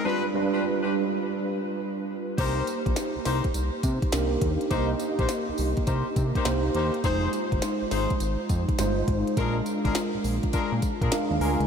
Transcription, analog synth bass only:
X:1
M:4/4
L:1/16
Q:"Swing 16ths" 1/4=103
K:Cm
V:1 name="Analog synth bass" clef=bass
z16 | C,,2 z B,,, z C,, C,, z C,, z C, z C,,2 E,, z | C,,2 z B,,, z C,, C,, z C,, z C, z C,,2 E,, z | F,,,2 z G,,, z A,,, A,,, z A,,, z F,, z G,,,2 A,,, z |
B,,,2 z A,,, z B,,, B,,, z2 B,, z B,, z E,, D,, _D,, |]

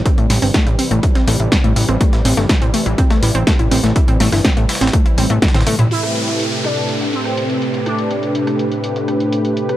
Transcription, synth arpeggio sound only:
X:1
M:4/4
L:1/16
Q:1/4=123
K:Am
V:1 name="Synth arpeggio sound"
C A, E C A, E C A, E C A, E C A, E C | A, E C A, E C A, E C A, E C A, E C A, | E C A, E C A, E C A, E C A, E C A, E | z16 |
z16 |]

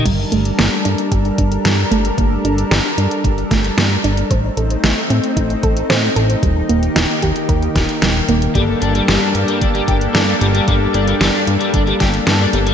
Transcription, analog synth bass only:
X:1
M:4/4
L:1/8
Q:1/4=113
K:Gm
V:1 name="Analog synth bass" clef=bass
G,,, G,,, G,,, G,, G,,, G,,, G,, G,,, | G,,, G,,, G,,, G,, G,,, G,,, G,, G,,, | A,,, A,,, A,,, A,, A,,, A,,, A,, A,,, | E,,, E,,, E,,, E,, E,, E,,, E,,, E,,, |
G,,, G,,, G,,, G,, G,,, G,,, G,, G,,, | G,,, G,,, G,,, G,, G,,, G,,, G,, G,,, |]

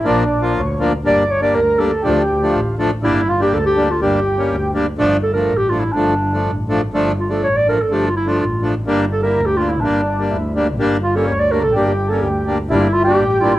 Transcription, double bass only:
X:1
M:2/4
L:1/8
Q:1/4=124
K:none
V:1 name="Double bass" clef=bass
_B,,,2 D,,2 | G,,,2 D,,2 | D,,2 A,,,2 | G,,,2 D,,2 |
G,,,2 D,,2 | G,,,2 A,,,2 | G,,,2 A,,,2 | G,,,2 A,,,2 |
G,,,2 A,,,2 | G,,,2 D,,2 | G,,,2 D,,2 | G,,,2 D,,2 |
G,,,2 D,,2 | G,,,2 A,,,2 |]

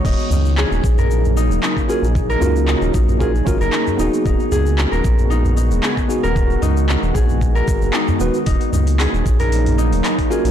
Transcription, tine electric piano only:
X:1
M:4/4
L:1/8
Q:"Swing 16ths" 1/4=114
K:Ebm
V:1 name="Tine electric piano"
z6 z [DFGB] | z [DFGB]3 [DFGB] [DFGB] z [CEGA]- | [CEGA]6- [CEGA] [CEGA] | z6 z [CEGc] |
z6 z [DFGB] |]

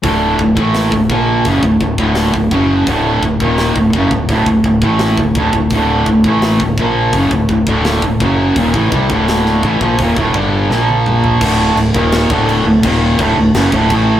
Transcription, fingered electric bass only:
X:1
M:4/4
L:1/16
Q:1/4=84
K:none
V:1 name="Fingered electric bass" clef=bass
D,,,2 D,,, A,,,2 D,,, _B,,,2 ^F,,, D,,, D,,, D,,,2 D,,, F,,,2 | D,,,2 D,,, _E,,,2 D,,, ^F,,, D,,, D,,, D,,, D,,, A,,,2 D,,, D,,, D,,, | D,,,2 D,,, A,,,2 D,,, _B,,,2 ^F,,, D,,, D,,, D,,,2 D,,, F,,,2 | _E,,, A,,, C,, D,,,3 A,,, _B,,, E,,, D,,, G,,,2 B,,,4 |
D,,,2 D,,, _E,,,2 D,,,2 D,,, E,,,2 D,,, D,,, ^F,,, D,,, A,,,2 |]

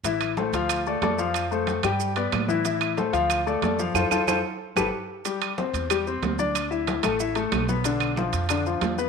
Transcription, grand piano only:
X:1
M:4/4
L:1/8
Q:1/4=185
K:Ddor
V:1 name="Grand piano"
[E,Ee]2 [A,Ac] [F,Ff]2 [A,Ad] [A,Ad] [F,Ff]- | [F,Ff] [A,Ac]2 [G,Gg]2 [B,Bd]2 [E,Ee] | [E,Ee]2 [A,Ac] [F,Ff]2 [A,Ad] [A,Ad] [F,Ff] | [FAc] [FAc] [FAc] z2 [GAB] z2 |
[G,G]2 [Cc]2 [G,G] [Cc]2 [Dd]- | [Dd] [Ee]2 [A,A] [Ee] [A,A]2 [B,B] | [D,D]2 [F,F]2 [D,D] [F,F]2 [B,B] |]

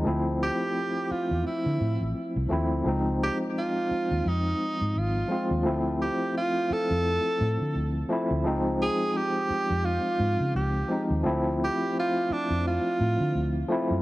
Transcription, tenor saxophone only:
X:1
M:4/4
L:1/16
Q:"Swing 16ths" 1/4=86
K:Dm
V:1 name="Tenor saxophone"
z2 G4 F2 E4 z4 | z2 G2 F4 _E4 F3 z | z2 G2 F2 A8 z2 | z2 _A2 G4 F4 G3 z |
z2 G2 F2 D2 F6 z2 |]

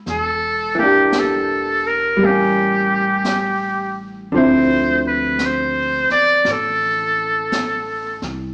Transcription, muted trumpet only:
X:1
M:4/4
L:1/8
Q:"Swing" 1/4=56
K:Dlyd
V:1 name="Muted trumpet"
A =G A _B G3 z | =c B c d A3 z |]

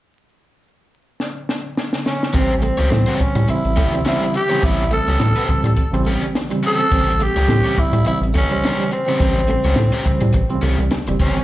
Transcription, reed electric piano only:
X:1
M:4/4
L:1/16
Q:"Swing 16ths" 1/4=105
K:Amix
V:1 name="Reed electric piano" clef=bass
z16 | [C,E,G,^B,]3 z [C,E,G,=B,^B,]3 z [C,E,G,B,]2 z [^B,,C,E,G,B,]3 z [C,E,G,B,]- | [C,E,G,^B,] z [C,E,G,B,]3 z [C,E,G,B,]2 z [C,E,G,B,]3 z [C,E,G,B,]2 z | [^B,,C,E,G,^B,]3 z [C,E,G,B,]3 z [C,E,G,B,]2 z [C,E,G,^B]3 z [C,E,G,B,]- |
[C,E,G,^B,] z [C,E,G,B,]3 z [C,E,G,B,]2 z [^B,,C,E,G,B,]3 z [C,E,G,B,]2 z |]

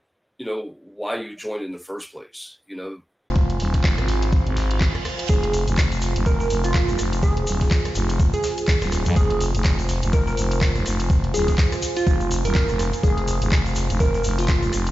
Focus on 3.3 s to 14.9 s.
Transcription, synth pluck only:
X:1
M:4/4
L:1/16
Q:"Swing 16ths" 1/4=124
K:Fm
V:1 name="Synth pluck"
z16 | A A z6 B B z F2 z3 | A6 z3 A4 z3 | A A z6 B B z6 |
z2 A2 z3 F F z2 B3 z2 | A A z6 B B z F2 z3 |]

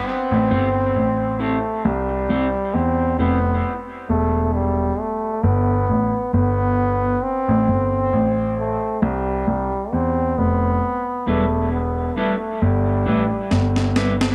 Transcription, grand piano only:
X:1
M:4/4
L:1/16
Q:"Swing 16ths" 1/4=67
K:Am
V:1 name="Grand piano" clef=bass
z A,,, G,,,2 A,,,3 z C,,2 C,, z E,,2 F,,,2 | z2 E,,,4 z2 G,,,2 A,,, z G,,,4 | z A,,, G,,,2 A,,,3 z C,,2 C,, z E,,2 F,,,2 | z2 E,,,4 z2 G,,,2 A,,, z G,,,4 |]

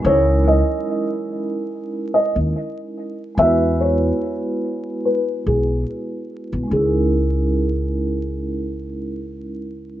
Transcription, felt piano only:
X:1
M:4/4
L:1/16
Q:"Swing 16ths" 1/4=72
K:C#dor
V:1 name="Felt piano"
c2 d3 z4 z d z4 z | e2 c3 z3 B2 G2 z4 | G12 z4 |]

